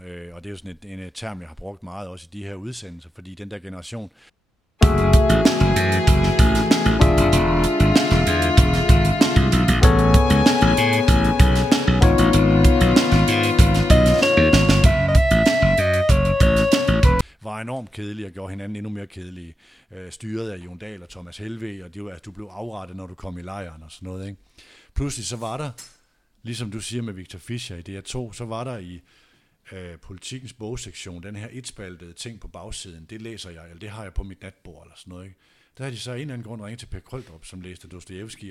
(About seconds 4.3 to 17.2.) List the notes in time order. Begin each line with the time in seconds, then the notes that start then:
4.81 F#1 E3 A3 F#4 G#4 E5, kick, closed hi-hat
4.98 closed hi-hat
5.13 kick, closed hi-hat
5.29 A1, closed hi-hat
5.45 snare
5.60 F#1, closed hi-hat
5.76 F#2, closed hi-hat
5.92 closed hi-hat
6.07 F#1, kick, closed hi-hat
6.23 snare
6.39 A1, kick, closed hi-hat
6.55 snare, closed hi-hat
6.71 snare
6.85 A1, closed hi-hat
6.99 E1 D3 G#3 D4 F4 G#4 E5, kick, closed hi-hat
7.17 F1, closed hi-hat
7.32 E1, closed hi-hat
7.64 closed hi-hat
7.80 G#1, closed hi-hat
7.96 snare
8.11 E1, snare, closed hi-hat
8.27 E2, closed hi-hat
8.42 closed hi-hat
8.57 E1, kick, closed hi-hat
8.74 snare, closed hi-hat
8.89 G#1, kick, closed hi-hat
9.05 closed hi-hat
9.21 snare
9.36 C2, kick, closed hi-hat
9.52 B1, closed hi-hat
9.68 A#1, closed hi-hat
9.82 A1 C#3 B3 G#4 A4 C#5 G#5, kick, closed hi-hat
9.99 closed hi-hat
10.14 kick, closed hi-hat
10.30 C#2, closed hi-hat
10.46 snare
10.61 A1, closed hi-hat
10.77 A2, closed hi-hat
10.93 closed hi-hat
11.08 A1, kick, closed hi-hat
11.24 closed hi-hat
11.40 B1, kick, closed hi-hat
11.55 snare, closed hi-hat
11.72 snare
11.87 B1
12.01 G#1 D#3 B3 D#4 F4 C#5, kick, closed hi-hat
12.18 A1, closed hi-hat
12.33 G#1, closed hi-hat
12.65 kick, closed hi-hat
12.81 B1, closed hi-hat
12.96 snare
13.11 G#1, snare, closed hi-hat
13.28 G#2, closed hi-hat
13.43 closed hi-hat
13.59 G#1, kick, closed hi-hat
13.74 snare, closed hi-hat
13.90 B1 D#5, kick, closed hi-hat
14.06 snare, closed hi-hat
14.22 C#5, snare
14.37 D#2
14.52 G#1, snare
14.68 G1, snare
14.84 F#1 E5, kick, closed hi-hat
15.08 D#5
15.15 E5, kick, closed hi-hat
15.31 A1, closed hi-hat
15.46 snare, closed hi-hat
15.62 F#1
15.78 F#2 D#5, closed hi-hat
15.94 closed hi-hat
16.09 F#1 C#5, kick, closed hi-hat
16.25 closed hi-hat
16.40 A1 C#5, kick, closed hi-hat
16.56 snare, closed hi-hat
16.72 snare, closed hi-hat
16.87 A1, closed hi-hat
17.03 E1 B4, kick, closed hi-hat